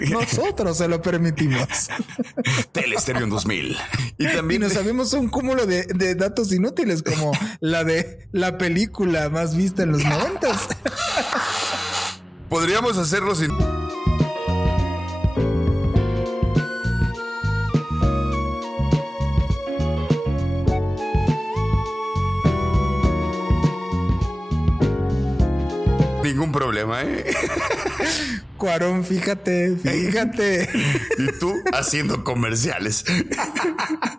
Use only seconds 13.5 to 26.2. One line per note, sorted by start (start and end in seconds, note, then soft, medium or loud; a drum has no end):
13.50 13.60 C#2 medium
13.50 13.62 G3 medium
13.50 13.60 E4 medium
13.50 13.58 F#4 medium
13.50 13.60 D5 medium
13.50 13.65 C#6 medium
13.58 13.84 D#2 medium
13.58 15.33 D#4 medium
13.58 15.34 F4 medium
13.58 15.33 F#4 medium
13.58 15.34 D#5 medium
13.58 15.33 D#6 medium
13.58 kick loud
13.58 closed hi-hat medium
13.64 13.96 D#6 medium
13.90 closed hi-hat medium
13.94 14.23 C6 medium
14.07 14.17 D#2 medium
14.07 kick medium
14.19 15.38 A#5 medium
14.19 snare loud
14.19 closed hi-hat medium
14.36 14.47 A#4 soft
14.36 14.48 C#5 medium
14.48 15.33 F2 medium
14.48 14.65 F#4 medium
14.48 14.65 A#4 medium
14.48 closed hi-hat medium
14.66 14.78 D#4 medium
14.66 14.77 F#4 medium
14.66 kick medium
14.66 snare soft
14.78 14.95 C#4 soft
14.78 14.94 F4 medium
14.78 kick medium
14.78 closed hi-hat medium
14.96 15.36 C4 soft
14.96 15.35 D#4 soft
15.08 closed hi-hat medium
15.24 kick medium
15.36 15.51 A1 medium
15.36 15.96 A3 medium
15.36 15.96 C#4 medium
15.36 15.96 G4 medium
15.36 15.96 B4 medium
15.36 15.94 C#5 medium
15.36 15.94 C#6 medium
15.36 snare soft
15.54 15.64 E2 medium
15.66 15.91 F#1 medium
15.66 mid tom medium
15.84 floor tom medium
15.94 16.20 G#1 loud
15.94 17.97 A#3 medium
15.94 17.98 F4 medium
15.94 17.98 F#4 medium
15.94 16.82 C5 medium
15.94 17.99 C5 medium
15.94 16.82 C6 medium
15.94 kick loud
15.94 crash medium
16.15 snare soft
16.26 closed hi-hat medium
16.43 16.53 G#1 medium
16.43 kick medium
16.55 17.11 F#6 loud
16.55 snare loud
16.55 closed hi-hat medium
16.84 17.09 A#1 medium
16.84 18.00 A#4 medium
16.84 18.00 A#5 medium
16.84 closed hi-hat medium
17.02 kick medium
17.02 snare soft
17.14 17.71 F6 medium
17.14 closed hi-hat medium
17.44 17.68 G#1 medium
17.44 closed hi-hat medium
17.69 17.76 D6 medium
17.74 18.35 D#6 loud
17.74 snare medium
17.74 closed hi-hat medium
17.90 18.00 D#2 medium
18.01 18.51 C#2 medium
18.01 20.34 A#3 medium
18.01 20.34 D#4 medium
18.01 20.35 F4 medium
18.01 20.64 C#5 medium
18.01 20.35 C#5 medium
18.01 20.64 C#6 medium
18.01 kick medium
18.01 closed hi-hat medium
18.32 18.66 C#6 medium
18.32 closed hi-hat medium
18.62 19.51 A#5 medium
18.62 closed hi-hat medium
18.79 18.89 C#2 medium
18.91 snare loud
18.91 closed hi-hat medium
19.20 19.44 C#2 medium
19.20 closed hi-hat medium
19.38 kick medium
19.38 snare soft
19.50 kick medium
19.50 closed hi-hat medium
19.67 19.79 C#4 medium
19.67 19.79 F4 medium
19.79 20.03 D#2 medium
19.79 19.96 F4 medium
19.79 19.96 G#4 medium
19.79 closed hi-hat medium
19.97 20.09 G#4 medium
19.97 20.08 C5 medium
20.09 20.25 A#4 medium
20.09 snare medium
20.09 closed hi-hat medium
20.25 20.36 C#2 medium
20.25 20.66 C#4 medium
20.25 20.66 F4 medium
20.38 20.63 F1 medium
20.38 closed hi-hat medium
20.66 20.92 F#1 loud
20.66 22.41 A3 medium
20.66 22.41 D#4 medium
20.66 22.41 F#4 medium
20.66 22.41 A4 medium
20.66 22.42 C#5 medium
20.66 22.41 A5 medium
20.66 kick loud
20.66 closed hi-hat medium
20.71 20.77 F#5 medium
20.97 21.29 G#5 medium
20.97 closed hi-hat medium
21.15 21.25 F#1 loud
21.15 kick medium
21.27 21.58 A5 loud
21.27 snare loud
21.27 closed hi-hat medium
21.56 21.81 G#1 medium
21.56 24.81 C#6 medium
21.56 closed hi-hat medium
21.73 kick medium
21.86 closed hi-hat medium
22.15 22.40 F#1 medium
22.15 closed hi-hat medium
22.44 22.58 E1 medium
22.44 23.04 G3 medium
22.44 23.04 E4 medium
22.44 23.04 F#4 medium
22.44 23.03 B4 medium
22.44 23.04 D5 medium
22.44 23.03 B5 medium
22.44 snare medium
22.44 closed hi-hat medium
22.61 22.72 E1 medium
22.74 22.99 C#2 medium
22.74 kick medium
22.74 closed hi-hat medium
23.03 23.28 D#2 loud
23.03 24.77 F#3 medium
23.03 24.77 D#4 medium
23.03 24.78 F4 medium
23.03 24.20 A#4 medium
23.03 24.78 C#5 medium
23.03 24.20 A#5 loud
23.03 kick loud
23.03 closed hi-hat medium
23.22 snare soft
23.33 closed hi-hat medium
23.50 23.61 D#2 medium
23.50 kick medium
23.63 snare loud
23.63 closed hi-hat medium
23.92 24.17 F2 medium
23.92 closed hi-hat medium
24.09 kick medium
24.09 snare soft
24.21 24.80 G#4 medium
24.21 24.80 G#5 medium
24.21 kick medium
24.21 closed hi-hat medium
24.51 24.76 D#2 medium
24.51 closed hi-hat medium
24.68 kick loud
24.80 24.95 G#1 medium
24.80 25.40 G#3 medium
24.80 25.40 C#4 medium
24.80 25.39 F#4 medium
24.80 25.40 F#4 medium
24.80 25.40 A#4 medium
24.80 25.39 F#5 medium
24.80 snare loud
24.80 closed hi-hat medium
24.98 25.09 F#1 medium
25.10 25.35 C2 medium
25.10 open hi-hat medium
25.39 25.64 C#2 loud
25.39 25.81 F3 soft
25.39 25.81 C4 soft
25.39 25.82 D#4 medium
25.39 25.71 F4 medium
25.39 26.23 G#4 medium
25.39 26.23 G#5 loud
25.39 kick loud
25.39 closed hi-hat medium
25.58 snare soft
25.70 25.77 G#4 medium
25.70 closed hi-hat medium
25.87 26.23 C2 medium
25.87 26.00 A#4 medium
25.87 kick medium
25.99 26.18 C5 medium
25.99 snare loud
25.99 closed hi-hat medium
26.19 26.23 G#4 medium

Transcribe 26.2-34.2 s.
ningún problema, ¿eh? Cuarón, fíjate, fíjate. Y tú haciendo comerciales.